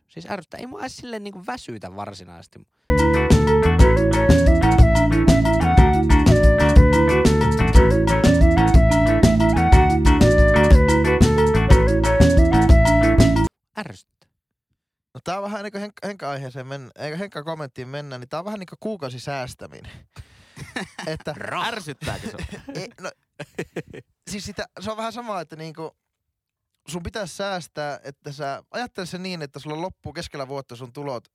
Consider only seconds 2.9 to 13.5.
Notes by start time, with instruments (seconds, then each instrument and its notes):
Already playing: fingered electric bass D2, flute B4
2.98 marimba E4, closed hi-hat, low conga, low agogo, maracas
3.08 low conga
3.14 clean electric guitar A3 D4 F#4, marimba F#4, closed hi-hat
3.30 fingered electric bass D2, flute A4, snare, closed hi-hat, high conga, low conga, maracas
3.47 marimba A4, closed hi-hat, low agogo
3.56 low conga
3.62 fingered electric bass E2, clean electric guitar A3 D4 F#4, closed hi-hat
3.73 low conga
3.79 fingered electric bass A1, clean electric guitar E3 A3 C#4, marimba F#4, flute B4, kick, closed hi-hat, high conga, low conga, low agogo, maracas
3.96 marimba E4, flute C#5, closed hi-hat, maracas
4.11 clean electric guitar E3 A3 C#4, flute C#5, closed hi-hat, low agogo, maracas
4.29 fingered electric bass E2, marimba C#4, snare, closed hi-hat, high conga, low conga, maracas
4.38 maracas
4.46 marimba E4, flute E5, kick, closed hi-hat, maracas
4.55 maracas
4.61 fingered electric bass A1, clean electric guitar E3 A3 C#4, marimba E4, flute F#5, closed hi-hat, low agogo
4.71 maracas
4.78 fingered electric bass A1, flute F#5, kick, closed hi-hat, high conga, low conga, maracas
4.83 flute E5
4.95 marimba D4, closed hi-hat, low conga, low agogo, maracas
5.11 clean electric guitar E3 A3 C#4, marimba E4, closed hi-hat
5.27 fingered electric bass A1, marimba C#4, flute E5, snare, closed hi-hat, high conga, low conga, maracas
5.43 marimba E4, flute E5, closed hi-hat, low agogo
5.53 low conga, maracas
5.60 fingered electric bass E2, clean electric guitar E3 A3 C#4, flute G#5, closed hi-hat
5.64 flute F#5
5.70 low conga
5.77 fingered electric bass D2, clean electric guitar A3 D4, marimba F#4, muted clean electric guitar stroke, kick, closed hi-hat, high conga, low conga, low agogo, maracas
5.86 low conga
5.93 marimba E4, closed hi-hat, low conga
6.03 maracas
6.10 clean electric guitar A3 D4 F#4, marimba D4, kick, closed hi-hat, low agogo, maracas
6.19 maracas
6.26 fingered electric bass A1, marimba F#4, flute E5, snare, closed hi-hat, high conga, low conga
6.32 flute D5, maracas
6.43 kick, closed hi-hat, maracas
6.54 low conga
6.58 fingered electric bass D2, clean electric guitar A3 D4 F#4, marimba D4, snare, closed hi-hat, low agogo, maracas
6.69 low conga, maracas
6.76 fingered electric bass D2, flute B4, kick, closed hi-hat, high conga, low conga
6.93 marimba E4, closed hi-hat, high conga, low agogo, maracas
7.08 clean electric guitar A3 D4 F#4, marimba F#4, closed hi-hat, high conga, maracas
7.25 fingered electric bass D2, flute A4, snare, closed hi-hat, high conga, maracas
7.41 marimba A4, closed hi-hat, low conga, low agogo, maracas
7.52 maracas
7.57 fingered electric bass A1, clean electric guitar A3 D4 F#4, closed hi-hat, low conga
7.68 maracas
7.73 fingered electric bass A1, clean electric guitar E3 A3, marimba F#4, flute B4, kick, closed hi-hat, high conga, low conga, low agogo, maracas
7.78 clean electric guitar C#4
7.90 marimba E4, flute C#5, closed hi-hat, maracas
8.07 clean electric guitar E3 A3, flute C#5, closed hi-hat, low conga, low agogo, maracas
8.12 clean electric guitar C#4
8.24 fingered electric bass E2, marimba C#4, flute D5, snare, closed hi-hat, high conga, low conga, maracas
8.34 maracas
8.41 marimba E4, flute E5, kick, closed hi-hat, maracas
8.51 maracas
8.56 fingered electric bass A1, clean electric guitar E3 A3 C#4, marimba E4, flute F#5, closed hi-hat, low agogo
8.68 maracas
8.74 fingered electric bass A1, flute E5, kick, closed hi-hat, high conga, low conga, maracas
8.90 marimba D4, closed hi-hat, low conga, low agogo, maracas
8.99 low conga
9.06 clean electric guitar E3 A3 C#4, marimba E4, closed hi-hat
9.22 fingered electric bass A1, marimba A3, flute E5, snare, closed hi-hat, high conga, low conga, maracas
9.38 marimba E4, flute E5, closed hi-hat, low agogo
9.47 low conga, maracas
9.53 fingered electric bass E2, clean electric guitar E3 A3, flute G#5, closed hi-hat
9.58 clean electric guitar C#4, flute F#5
9.65 low conga
9.72 fingered electric bass D2, clean electric guitar A3 D4 F#4, marimba F#4, kick, closed hi-hat, high conga, low conga, low agogo, maracas
9.89 marimba E4, closed hi-hat, maracas
10.05 clean electric guitar A3 D4 F#4, marimba D4, kick, closed hi-hat, low agogo, maracas
10.20 fingered electric bass A1, marimba F#4, flute D5, snare, closed hi-hat, high conga, low conga, maracas
10.30 maracas
10.38 kick, closed hi-hat, maracas
10.48 maracas
10.54 fingered electric bass D2, clean electric guitar A3 D4 F#4, marimba F#4, closed hi-hat, low agogo
10.64 maracas
10.70 fingered electric bass D2, flute C#5, kick, closed hi-hat, high conga, low conga, maracas
10.75 flute B4
10.88 marimba E4, closed hi-hat, low conga, low agogo, maracas
10.97 low conga
11.04 clean electric guitar A3 D4 F#4, marimba F#4, flute B4, closed hi-hat
11.20 fingered electric bass D2, flute A4, snare, closed hi-hat, high conga, low conga, maracas
11.37 marimba A4, closed hi-hat, low agogo
11.45 low conga, maracas
11.54 fingered electric bass A1, clean electric guitar A3 D4 F#4, closed hi-hat
11.62 low conga
11.68 fingered electric bass A1, clean electric guitar E3 A3 C#4, marimba F#4, flute C#5, kick, closed hi-hat, high conga, low conga, low agogo
11.72 flute B4, maracas
11.87 marimba E4, flute C#5, closed hi-hat, maracas
12.03 clean electric guitar E3 A3 C#4, flute C#5, closed hi-hat, low conga, low agogo, maracas
12.20 fingered electric bass E2, marimba C#4, snare, closed hi-hat, high conga, low conga, maracas
12.30 maracas
12.37 marimba E4, flute E5, kick, closed hi-hat, maracas
12.45 maracas
12.51 fingered electric bass A1, clean electric guitar E3 A3 C#4, marimba E4, flute F#5, closed hi-hat, low agogo
12.62 maracas
12.69 fingered electric bass A1, flute E5, kick, closed hi-hat, high conga, low conga, maracas
12.85 marimba D4, closed hi-hat, low conga, low agogo, maracas
12.95 low conga
13.01 clean electric guitar E3 A3 C#4, marimba E4, closed hi-hat
13.18 fingered electric bass A1, marimba C#4, flute E5, snare, closed hi-hat, high conga, low conga, maracas
13.35 marimba E4, closed hi-hat, low agogo
13.44 maracas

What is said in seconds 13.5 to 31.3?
Ärsyttää. No tää on vähän ennen kuin Henk- Henkka-aiheeseen mennä, eikä Henkka-kommenttiin mennä, niin tää on vähän niin kuin kuukausi säästäminen. että Ärsyttääkö se? no, siis sitä, se on vähän sama, että niinku, sun pitäisi säästää, että sä ajattele se niin, että sulla loppuu keskellä vuotta sun tulot,